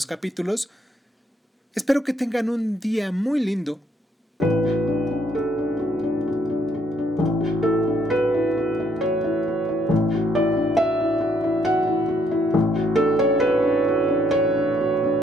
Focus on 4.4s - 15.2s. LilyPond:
\new Staff \with { instrumentName = "Felt piano" } { \time 3/4 \key fis \minor \tempo 4 = 67 << { b'4 a'4 r4 | r8 a'8 b'4 cis''4 | r8 d''8 e''4 fis''4 | r8 a'16 cis''16 b'4 cis''4 | } \\ { <a,, a, d'>16 fis'16 d'16 cis'16 fis'16 d'16 fis'16 d'16 fis'16 d'16 fis'16 d'16 | <a,, a,>16 fis'16 e'16 d'16 fis'16 e'16 fis'16 e'16 fis'16 e'16 fis'16 e'16 | <a,, a,>16 fis'16 e'16 d'16 fis'16 e'16 fis'16 e'16 fis'16 e'16 fis'16 e'16 | <a,, a,>16 fis'16 d'16 cis'16 fis'16 d'16 fis'16 d'16 fis'16 d'16 fis'16 d'16 | } >> }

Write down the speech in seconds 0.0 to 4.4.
capítulos. Espero que tengan un día muy lindo